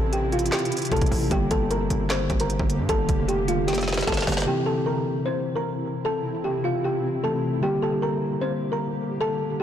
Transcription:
Already playing: A1 C3 E3 C4 E4 A4 A5
0.13 G4 G5, closed hi-hat
0.32 F4 F5, closed hi-hat
0.39 closed hi-hat
0.46 closed hi-hat
0.52 G4 G5, snare, clap, closed hi-hat
0.59 closed hi-hat
0.65 closed hi-hat
0.72 closed hi-hat
0.77 closed hi-hat
0.78 closed hi-hat
0.82 closed hi-hat
0.85 closed hi-hat
0.87 closed hi-hat
0.91 G1 C3 E3 A3 E4 A4 A5, kick, closed hi-hat
0.96 closed hi-hat
1.01 A1, kick, closed hi-hat
1.06 closed hi-hat
1.11 A1, open hi-hat
1.29 G1 D3 G3 A#3 G4 G5, kick, closed hi-hat
1.51 G1 A4 A5, kick, closed hi-hat
1.71 A#4 A#5, closed hi-hat
1.90 G1, closed hi-hat
2.10 C4 C5, snare, clap, closed hi-hat
2.30 G1, kick, closed hi-hat
2.40 A#4 A#5, closed hi-hat
2.50 closed hi-hat
2.60 G1, kick
2.70 closed hi-hat
2.79 G2
2.89 G1 A4 A5, kick, closed hi-hat
3.09 F1, kick, closed hi-hat
3.28 G4 G5, closed hi-hat
3.48 F4 F5, closed hi-hat
3.68 G4 G5, snare, closed hi-hat
3.73 snare, closed hi-hat
3.78 snare, closed hi-hat
3.83 snare
3.88 snare, closed hi-hat
3.93 snare, closed hi-hat
3.98 snare, closed hi-hat
4.03 snare
4.07 G1 A4 A5, kick, snare, closed hi-hat
4.12 snare, closed hi-hat
4.17 snare, closed hi-hat
4.22 snare
4.27 G1 D3 G3 A#3 G4, snare, closed hi-hat, open hi-hat
4.32 snare, closed hi-hat
4.37 snare, closed hi-hat
4.42 C3, snare
4.47 C3 E3 C4 E4 G4 G5
4.66 A4 A5
4.86 A#4 A#5
5.26 C4 C5
5.56 A#4 A#5
6.05 A4 A5
6.44 G4 G5
6.64 F4 F5
6.84 G4 G5
7.23 C3 E3 A3 C4 A4 A5
7.61 D3 G3 A#3 G4 G5
7.82 A4 A5
8.02 A#4 A#5
8.41 C4 C5
8.72 A#4 A#5
9.21 A4 A5

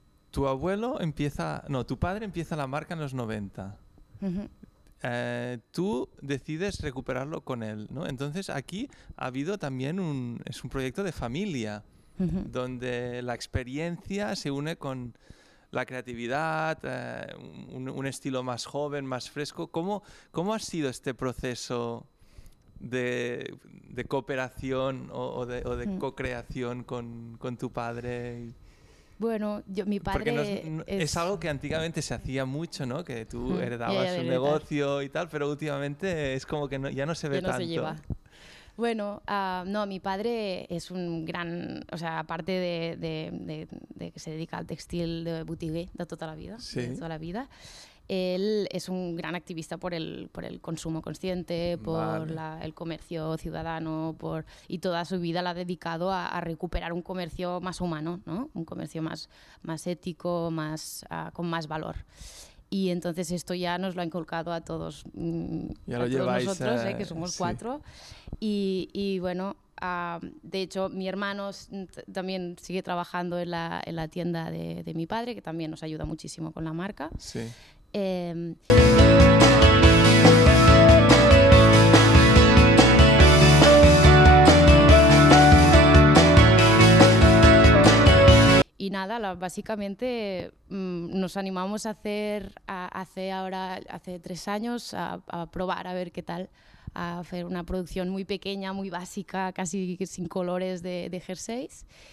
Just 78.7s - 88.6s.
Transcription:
Already playing: A2 C#3 E3 A3 B3 C#4 E4 A4 B4 C#5 E5
78.76 B1 B3 E4 A4 B4 C#5, kick, hi-hat pedal, open hi-hat, tambourine
78.81 E4 A4
78.96 A1 B3 C#4 E4 A4 B4 C#5 E5, kick, hi-hat pedal, open hi-hat, tambourine
79.00 E4 A4 C#5
79.19 A1 B3 E4 A4 B4 C#5, kick, hi-hat pedal, open hi-hat, tambourine
79.23 E4
79.40 B1 A3 B3 C#4 E4 A4 B4 E5, snare, hi-hat pedal, open hi-hat, tambourine
79.44 C#5
79.61 G1 E4 A4 B4 C#5, kick, hi-hat pedal, open hi-hat, tambourine
79.65 E4
79.82 A1 A2 A3 B3 E4 F#4 A4 B4 C#5, kick, hi-hat pedal, open hi-hat, tambourine
79.86 C#5
80.03 A1 B3 E4 A4 B4 C#5, hi-hat pedal, open hi-hat, tambourine
80.24 A1 A3 B3 C#4 E4 A4 B4 C#5, snare, hi-hat pedal, open hi-hat, tambourine
80.46 B1 B3 E4 A4 B4 C#5 E5, kick, hi-hat pedal, open hi-hat, tambourine
80.50 E4
80.67 A1 B3 C#4 E4 A4 B4 C#5, kick, hi-hat pedal, open hi-hat, tambourine
80.88 A1 B3 E4 A4 B4 C#5, kick, hi-hat pedal, open hi-hat, tambourine
80.98 D5
81.08 B1 A3 B3 C#4 E4 A4 B4 C#5 E5, snare, hi-hat pedal, open hi-hat, tambourine
81.29 G1 E4 A4 B4 C#5, kick, hi-hat pedal, open hi-hat, tambourine
81.34 E4
81.51 A1 A2 A3 B3 E4 A4 B4 C#5, kick, hi-hat pedal, open hi-hat, tambourine
81.72 A1 B3 E4 A4 B4 C#5, hi-hat pedal, open hi-hat, tambourine
81.93 A1 A3 B3 C#4 E4 A4 B4 C#5, snare, hi-hat pedal, open hi-hat, tambourine
82.14 B1 B3 E4 A4 B4 C#5, kick, hi-hat pedal, open hi-hat, tambourine
82.35 A1 B3 C#4 E4 A4 B4 C#5, kick, hi-hat pedal, open hi-hat, tambourine
82.40 C#5
82.56 A1 B3 E4 A4 B4 C#5 A5, kick, hi-hat pedal, open hi-hat, tambourine
82.61 E4
82.77 B1 A3 B3 C#4 E4 A4 B4 C#5 F#5, snare, hi-hat pedal, open hi-hat, tambourine
82.82 C#5
82.98 C#2 E4 A4 B4 C#5 E5, kick, hi-hat pedal, open hi-hat, tambourine
83.19 D2 D3 E3 F#3 A3 D4 E4 F#4 A4 D5, kick, hi-hat pedal, open hi-hat, tambourine
83.23 D5
83.41 D2 A3 D4 E4 F#4 A4 D5, hi-hat pedal, open hi-hat, tambourine
83.62 D2 D3 E3 A3 D4 E4 F#4 A4 D5, snare, hi-hat pedal, open hi-hat, tambourine
83.83 E2 A3 D4 E4 F#4 A4 D5, kick, hi-hat pedal, open hi-hat, tambourine
84.03 D2 A3 D4 E4 F#4 A4 D5 F#5, kick, hi-hat pedal, open hi-hat, tambourine
84.07 D5
84.24 D2 D4 E4 F#4 A4 D5, kick, hi-hat pedal, open hi-hat, tambourine
84.29 A3
84.45 E2 D3 E3 A3 D4 E4 F#4 A4 D5, snare, hi-hat pedal, open hi-hat, tambourine
84.67 C#2 A3 D4 E4 F#4 A4 D5, kick, hi-hat pedal, open hi-hat, tambourine
84.88 D2 D3 E3 A3 D4 E4 F#4 A4 D5 E5, kick, hi-hat pedal, open hi-hat, tambourine
85.09 D2 A3 D4 E4 F#4 A4 D5, snare, hi-hat pedal, open hi-hat, tambourine
85.30 D2 D3 E3 A3 D4 E4 F#4 A4 D5 F#5, snare, hi-hat pedal, open hi-hat, tambourine
85.51 E2 A3 D4 E4 F#4 A4 D5, kick, hi-hat pedal, open hi-hat, tambourine
85.63 F#4
85.72 D2 A3 D4 E4 F#4 A4 D5 E5, kick, hi-hat pedal, open hi-hat, tambourine
85.76 D5
85.94 D2 A3 D4 E4 F#4 A4 D5, kick, hi-hat pedal, open hi-hat
86.14 E2 D3 E3 A3 D4 E4 F#4 A4 D5, snare, hi-hat pedal, open hi-hat, tambourine
86.36 A1 A2 C#3 E4 F#4 A4 C#5, kick, hi-hat pedal, open hi-hat, tambourine
86.57 A2 A3 E4 F#4 C#5, hi-hat pedal, open hi-hat, tambourine
86.79 A1 E4 F#4 A4 C#5, hi-hat pedal, open hi-hat, tambourine
86.99 A1 A3 C#4 E4 F#4 A4 C#5, snare, hi-hat pedal, open hi-hat, tambourine
87.21 A1 E4 F#4 A4 C#5 E5, kick, hi-hat pedal, open hi-hat, tambourine
87.42 A1 A3 C#4 E4 F#4 A4 C#5, kick, hi-hat pedal, open hi-hat, tambourine
87.47 F#4 C#5
87.64 A1 E4 F#4 A4 C#5, kick, hi-hat pedal, open hi-hat
87.74 D5
87.84 A1 A3 C#4 E4 F#4 C#5, snare, hi-hat pedal, open hi-hat, tambourine
87.88 A4 B4
88.06 G1 E4 F#4 A4 C#5, kick, hi-hat pedal, open hi-hat, tambourine
88.10 E4
88.27 A1 A2 A3 E4 F#4 A4 C#5, kick, hi-hat pedal, open hi-hat
88.48 A1 E4 F#4 A4 C#5, hi-hat pedal, open hi-hat, tambourine
88.58 F#4

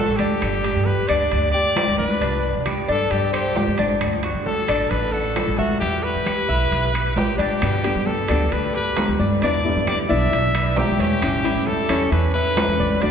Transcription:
Already playing: F#4 A4
0.08 A1
0.17 D2 D4 G4, high conga, high timbale
0.42 G1, high conga, high timbale, claves
0.64 G4, high conga, high timbale
0.76 G2
0.85 B4, high conga, low timbale
1.08 D2 D4 D5, high conga, high timbale, claves
1.31 D2, high conga, high timbale
1.52 G4 D5, high conga
1.76 high conga, high timbale, low timbale, claves
1.88 D2
1.98 G1 B4 D5, high conga
2.21 C2 D4, high conga, high timbale
2.44 high conga
2.55 C3
2.66 G4, high conga, high timbale, low timbale, claves
2.88 G2 D4 A4, high conga
3.11 G2 G4, high conga, high timbale
3.33 G4 C5, high conga, high timbale, claves
3.56 G4, high conga, low timbale
3.68 G2
3.78 A1 D4, high conga, high timbale
4.01 D2, high conga, high timbale, claves
4.23 F#4, high conga, high timbale
4.35 D3
4.46 A4, high conga, low timbale
4.68 A1 D4, high conga, high timbale, claves
4.90 A1 B4, high conga, high timbale
5.12 F#4 A4, high conga
5.36 high conga, high timbale, low timbale, claves
5.47 A1
5.58 D2 F#4 E5, high conga
5.80 E2 E4 G4, high timbale
6.03 B4, high conga
6.15 E3
6.26 G4, high conga, high timbale, low timbale, claves
6.49 B1 E4, high conga
6.71 B1, high conga, high timbale
6.94 B4, high conga, high timbale, claves
7.16 A1 G4, high conga, low timbale
7.38 G1 D4 G4, high conga, high timbale
7.61 G2 B2 D3 G3 B3 G4, high conga, high timbale, claves
7.84 D3 G3 B3 G4, high conga, high timbale
7.95 G3
8.06 A4, high conga, low timbale
8.28 D2 D3 G3 B3 D4 G4, high conga, high timbale, claves
8.52 D2 B4, muted nylon-string guitar stroke, high conga, high timbale
8.74 G4 B4, high conga
8.97 D3 G3 B3 G4, high conga, high timbale, low timbale, claves
9.09 D2
9.19 G2 D5, high conga
9.42 E2 B2 D3 G3 B3 D4 E4 D5, high conga, high timbale
9.64 D3 G3 B3 E4, high conga
9.76 E3
9.87 G4 D5, high conga, high timbale, low timbale, claves
10.09 B1 D3 G3 B3 D4 E4 E5, high conga
10.32 B1, muted nylon-string guitar stroke, high conga, high timbale
10.55 B4, high conga, high timbale, claves
10.76 D3 G3 B3 E4 G4, high conga, low timbale
10.89 B1
10.99 E2 C#4 G4, high conga, high timbale
11.21 A1 E3 G3 C#4 E4, high conga, high timbale, claves
11.44 G3 C#4 E4, high conga, high timbale
11.55 A2
11.67 A4, high conga, low timbale
11.89 E2 G3 C#4 E4, high conga, high timbale, claves
12.11 E2 B4, muted nylon-string guitar stroke, high conga, high timbale
12.34 E4 B4, high conga
12.56 E3 G3 C#4 E4, high conga, high timbale, low timbale, claves
12.68 E2
12.79 A1 D5, high conga
13.01 D2 D3 A3 D4 F#4 D5, high conga, high timbale

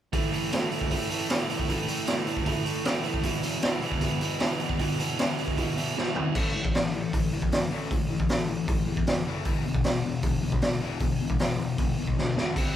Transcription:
0.13 A2 E3 A3, kick, open hi-hat
0.32 A2 E3 A3, open hi-hat
0.52 A2 E3 A3, snare, open hi-hat
0.71 A2 E3 A3, open hi-hat
0.81 kick
0.91 A2 E3 A3, kick, open hi-hat
1.10 A2 E3 A3, open hi-hat
1.30 A2 E3 A3, snare, open hi-hat
1.49 A2 E3 A3, open hi-hat
1.59 kick
1.69 A2 E3 A3, kick, open hi-hat
1.88 A2 E3 A3, open hi-hat
2.07 A2 E3 A3, snare, open hi-hat
2.27 A2 E3 A3, open hi-hat
2.37 kick
2.46 A2 E3 A3, kick, open hi-hat
2.65 A2 E3 A3, open hi-hat
2.85 A2 E3 A3, snare, open hi-hat
3.04 A2 E3 A3, open hi-hat
3.14 kick
3.23 E2 B2 E3, kick, open hi-hat
3.43 E2 B2 E3, open hi-hat
3.62 E2 B2 E3, snare, open hi-hat
3.82 E2 B2 E3, open hi-hat
3.92 kick
4.01 E2 B2 E3, kick, open hi-hat
4.21 E2 B2 E3, open hi-hat
4.40 E2 B2 E3, snare, open hi-hat
4.60 E2 B2 E3, open hi-hat
4.69 kick
4.79 E2 B2 E3, kick, open hi-hat
4.99 E2 B2 E3, open hi-hat
5.18 E2 B2 E3, snare, open hi-hat
5.38 E2 B2 E3, open hi-hat
5.48 kick
5.57 E2 B2 E3, kick, open hi-hat
5.77 E2 B2 E3, open hi-hat
5.95 E2 B2 E3, snare
6.15 E2 B2 E3, floor tom
6.35 A1 A2 E3 A3, kick, crash
6.55 A1 A2 E3
6.65 kick
6.74 A1 A2 E3, snare, open hi-hat
6.94 A1 A2 E3
7.13 A1 A2 E3, kick, open hi-hat
7.32 E2 A2 E3
7.42 kick
7.52 F#1 A2 E3, snare, open hi-hat
7.71 A1 A2 E3 A3
7.91 A1 A2 E3, kick, open hi-hat
8.10 A1 A2 E3
8.20 kick
8.29 A1 A2 E3, snare, open hi-hat
8.48 A1 A2 E3
8.67 A1 A2 E3, kick, open hi-hat
8.87 E2 A2 E3
8.97 kick
9.07 F#1 A2 E3, snare, open hi-hat
9.26 F#1 A2 E3 A3
9.45 E1 E2 B2 E3, kick, open hi-hat
9.65 E1 E2 B2
9.75 kick
9.84 E1 E2 B2, snare, open hi-hat
10.04 E1 E2 B2
10.22 E1 E2 B2, kick, open hi-hat
10.42 B1 E2 B2
10.52 kick
10.62 D2 E2 B2, snare, open hi-hat
10.81 E1 E2 B2 E3
11.00 E1 E2 B2, kick, open hi-hat
11.20 E1 E2 B2
11.30 kick
11.39 E1 E2 B2, snare, open hi-hat
11.58 E1 E2 B2
11.77 E1 E2 B2, kick, open hi-hat
11.98 B1 E2 B2
12.07 kick
12.17 D2 E2 B2, snare
12.36 E1 E2 B2 E3, snare
12.55 C2 C3 G3 C4, kick, open hi-hat, crash

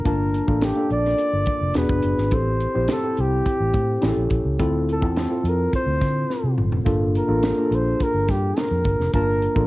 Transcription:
Already playing: A#3 D4 F4 A4
0.05 G1 A#3 D4 F4 A#4 A5, kick, closed hi-hat
0.34 closed hi-hat
0.47 A1 A#3 D4 F4 A4, kick
0.61 G4, snare, closed hi-hat
0.76 A#3 D4 F4 A4
0.90 A#1 D5, closed hi-hat
1.05 snare
1.18 closed hi-hat
1.33 G1
1.46 kick, closed hi-hat
1.61 F1
1.74 E1 B3 D4 F#4 G#4 B4, snare, closed hi-hat
1.89 F#1, kick
2.02 F#1, closed hi-hat
2.18 G#1, snare
2.31 A1 C4 E4 G4 A4 C5, kick, closed hi-hat
2.60 closed hi-hat
2.75 A#1 C4 E4 G4 C5
2.88 snare, closed hi-hat
2.92 A4
3.03 C4 E4 G4 A4
3.17 C2 G4, closed hi-hat
3.46 kick, closed hi-hat
3.60 A1
3.74 A2, kick, closed hi-hat
4.01 A1 C#4 E4 G4 G#4, snare, closed hi-hat
4.09 A4
4.17 A#1
4.30 A#1, kick, closed hi-hat
4.45 C#2
4.59 D2 C4 E4 F4 A4, kick, closed hi-hat
4.89 A4, closed hi-hat
5.01 E2 C4 E4 F4 A4, kick
5.16 snare, closed hi-hat
5.30 C4 E4 F4 A4
5.44 F2, closed hi-hat
5.48 A#4
5.73 C5, kick, closed hi-hat
5.86 D2
6.01 D3, kick, snare, closed hi-hat
6.30 snare
6.44 C3
6.58 G1, mid tom
6.72 F1, floor tom
6.85 G1 A#3 D4 F4 A4, kick, closed hi-hat
7.15 A#4, closed hi-hat
7.28 A1 A#3 D4 F4 A4
7.43 snare, closed hi-hat
7.57 A#3 D4 F4 G#4
7.65 A4
7.71 A#1 C5, closed hi-hat
8.00 A#4, kick, closed hi-hat
8.14 G1
8.28 G2 G4, kick, snare, closed hi-hat
8.57 A#4, snare, closed hi-hat
8.71 F2
8.84 G1, kick, closed hi-hat
9.00 F1, snare
9.13 G1 A#3 D4 F4 A#4 A5, kick, closed hi-hat
9.42 closed hi-hat
9.55 A1 A#3 D4 F4 A4, kick

